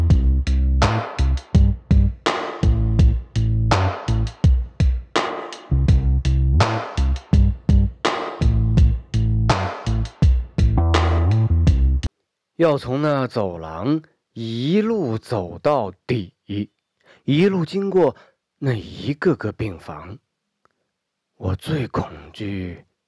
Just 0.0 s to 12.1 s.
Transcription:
0.10 fingered electric bass C2, kick, closed hi-hat
0.46 fingered electric bass C2, closed hi-hat
0.82 fingered electric bass A2, clap, closed hi-hat
1.18 fingered electric bass C2, closed hi-hat
1.37 closed hi-hat
1.55 fingered electric bass G2, kick, closed hi-hat
1.91 fingered electric bass G2, kick, closed hi-hat
2.27 clap, closed hi-hat
2.63 fingered electric bass A1, kick, closed hi-hat
2.99 kick, closed hi-hat
3.36 fingered electric bass A1, closed hi-hat
3.72 fingered electric bass F#2, clap, closed hi-hat
4.08 fingered electric bass A1, closed hi-hat
4.27 closed hi-hat
4.44 kick, closed hi-hat
4.80 kick, closed hi-hat
5.16 clap, closed hi-hat
5.52 closed hi-hat
5.71 fingered electric bass C2
5.88 fingered electric bass C2, kick, closed hi-hat
6.25 fingered electric bass C2, closed hi-hat
6.61 fingered electric bass A2, clap, closed hi-hat
6.97 fingered electric bass C2, closed hi-hat
7.16 closed hi-hat
7.33 fingered electric bass G2, kick, closed hi-hat
7.69 fingered electric bass G2, kick, closed hi-hat
8.06 clap, closed hi-hat
8.41 fingered electric bass A1, kick, closed hi-hat
8.78 kick, closed hi-hat
9.14 fingered electric bass A1, closed hi-hat
9.50 fingered electric bass F#2, clap, closed hi-hat
9.86 fingered electric bass A1, closed hi-hat
10.05 closed hi-hat
10.22 kick, closed hi-hat
10.58 fingered electric bass A1, kick, closed hi-hat
10.77 fingered electric bass E2
10.95 clap, closed hi-hat
11.31 fingered electric bass A2, closed hi-hat
11.50 fingered electric bass E2
11.67 fingered electric bass C2, kick, closed hi-hat
12.03 fingered electric bass C2, closed hi-hat

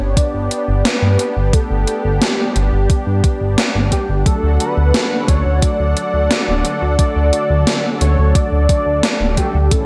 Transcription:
Already playing: analog synth pad B3 D4 G4, analog synth lead C#5
0.00 analog synth bass G1
0.17 analog synth lead D5, kick, closed hi-hat
0.34 analog synth bass G1
0.51 closed hi-hat
0.68 analog synth bass G1
0.85 analog synth lead B4, snare, closed hi-hat
1.02 analog synth bass G2
1.19 closed hi-hat
1.36 analog synth bass G1
1.53 analog synth lead A4, kick, closed hi-hat
1.70 analog synth bass G1
1.87 closed hi-hat
2.05 analog synth bass G1
2.22 analog synth lead G4, snare, closed hi-hat
2.56 analog synth bass G1, closed hi-hat
2.73 analog synth bass G1
2.90 kick, closed hi-hat
3.07 analog synth bass G2
3.24 kick, closed hi-hat
3.41 analog synth bass G1
3.58 snare, closed hi-hat
3.75 analog synth bass G1
3.92 analog synth lead G4, kick, closed hi-hat
4.09 analog synth bass G1
4.26 analog synth pad D3 A4 F#5, analog polysynth F#3 A3 D4 F#4 A4, analog synth lead A4, kick, closed hi-hat
4.43 analog synth bass D2
4.60 analog synth lead B4, closed hi-hat
4.77 analog synth bass D2
4.94 snare, closed hi-hat
5.28 analog synth bass D2, analog synth lead C#5, kick, closed hi-hat
5.45 analog synth bass D2
5.62 analog synth lead D5, kick, closed hi-hat
5.80 analog synth bass D2
5.97 closed hi-hat
6.14 analog synth bass D2
6.31 snare, closed hi-hat
6.48 analog synth bass D1
6.65 analog polysynth F#3 A3 D4 F#4 A4, closed hi-hat
6.82 analog synth bass D2
6.99 analog polysynth F#3 A3 D4 F#4 A4, analog synth lead D5, kick, closed hi-hat
7.16 analog synth bass D2
7.33 closed hi-hat
7.50 analog synth bass D2
7.67 snare, closed hi-hat
8.01 analog synth bass D2, analog synth lead C#5, closed hi-hat
8.18 analog synth bass D2
8.35 analog synth lead D5, kick, closed hi-hat
8.52 analog synth bass D2
8.69 kick, closed hi-hat
8.86 analog synth bass D2
9.03 snare, closed hi-hat
9.20 analog synth bass D1
9.37 analog polysynth F#3 A3 D4 F#4 A4, analog synth lead G4, kick, closed hi-hat
9.54 analog synth bass D2
9.71 analog polysynth A2 E3 A3 C#4 E4 A4, analog synth pad A3 C#4 E4, analog synth lead A4, kick, closed hi-hat

